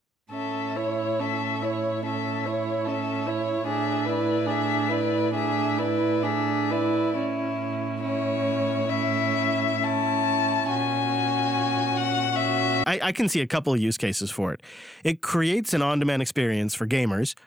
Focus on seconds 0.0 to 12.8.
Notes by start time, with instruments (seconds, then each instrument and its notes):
0.31 cello A2, viola C#4, violin A4 E5
0.75 viola E4, violin C#5
1.20 viola C#4, violin A4 E5
1.63 viola E4, violin C#5
2.04 viola C#4, violin A4 E5
2.46 viola E4, violin C#5
2.85 viola C#4, violin A4 E5
3.27 viola E4, violin C#5
3.66 cello A2, viola D4, violin G#4 E5
4.05 viola E4, violin B4 D5
4.46 viola D4, violin G#4 E5
4.89 viola E4, violin B4 D5
5.33 viola D4, violin G#4 E5
5.78 viola E4, violin B4 D5
6.23 viola D4, violin G#4 E5
6.71 viola E4, violin B4 D5
7.16 cello A2, viola C#4, violin E4
8.02 viola C#4, violin E4 C#5
8.88 viola C#4, violin E4 E5
9.82 viola C#4, violin E4 A5
10.69 cello A#2, viola C#4, violin F#4 G#5
11.97 violin F#5
12.34 viola C#4, violin F#4 E5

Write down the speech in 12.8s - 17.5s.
I, I, can see a couple of use cases for it. It creates an on demand experience for gamers.